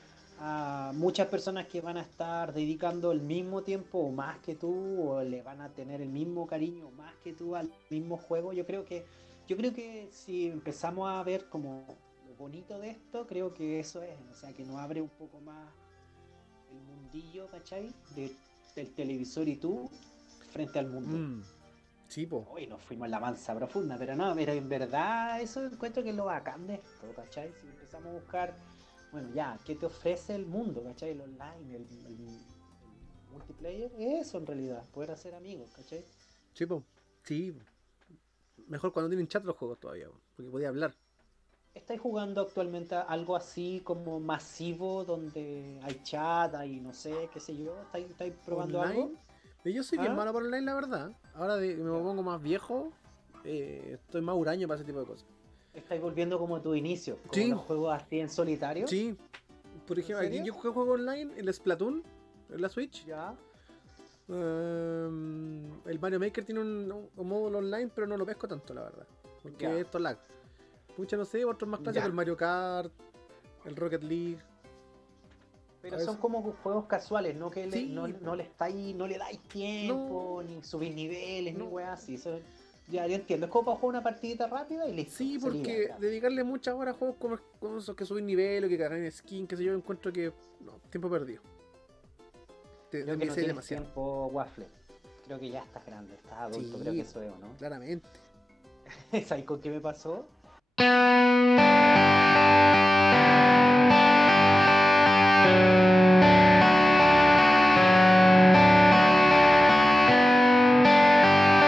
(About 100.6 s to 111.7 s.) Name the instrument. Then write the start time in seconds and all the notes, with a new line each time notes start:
overdriven electric guitar
100.80 B3
101.58 D4
101.96 G4
102.35 D4
102.74 G4
103.12 B3
103.90 D4
104.28 G4
104.67 D4
105.06 G4
105.45 F#3
106.22 D4
106.61 F#4
106.99 D4
107.38 F#4
107.76 F#3
108.54 D4
108.92 F#4
109.31 D4
109.69 F#4
110.08 B3
110.85 D4
111.24 G4
111.62 D4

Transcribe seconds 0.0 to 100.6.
a muchas personas que van a estar dedicando el mismo tiempo o más que tú, o le van a tener el mismo cariño o más que tú al mismo juego. Yo creo que, yo creo que si empezamos a ver como bonito de esto, creo que eso es, o sea, que nos abre un poco más el mundillo, ¿cachai? De- del televisor y tú frente al mundo. Mm, Sí, po. Hoy nos fuimos en la mansa profunda, pero no, pero en verdad eso encuentro que es lo bacán de esto, ¿cachai? Si empezamos a buscar, bueno, ya, ¿qué te ofrece el mundo, ¿cachai? El online, el, el- el multiplayer, eso en realidad, poder hacer amigos, ¿cachai? Sí, po. Sí. Mejor cuando tienen chat los juegos todavía, po, porque podía hablar. ¿Estáis jugando actualmente algo así como masivo donde hay chat, hay no sé, qué sé yo? ¿Estáis, estáis probando Online, algo? Yo soy bien ¿Ah? malo por online, la verdad. Ahora de, me pongo más viejo, eh, estoy más huraño para ese tipo de cosas. ¿Estáis volviendo como a tu inicio? Como Sí. los juegos así en solitario? Sí, por ejemplo, aquí yo juego online, el Splatoon, en la Switch. Ya. Ehm, el Mario Maker tiene un, un módulo online, pero no lo pesco tanto, la verdad. Porque Ya. esto lag. Mucha no sé, otros más clásicos, Ya. el Mario Kart, el Rocket League. Pero son como juegos casuales, no que le, no, no le estáis, no le dais tiempo, ni subir niveles, No. ni weas así. Son, Ya, yo entiendo. Es como para jugar una partidita rápida y listo. Sí, porque libera. dedicarle muchas horas a juegos como, como esos que suben nivel o que cargan skin, que sé yo, encuentro que. No, tiempo perdido. Te, Creo que no demasiado. tiempo, Waffle. Creo que ya estás grande, estás adulto, Sí. creo que eso es, ¿o ¿no? Claramente. ¿Sabes con qué me pasó?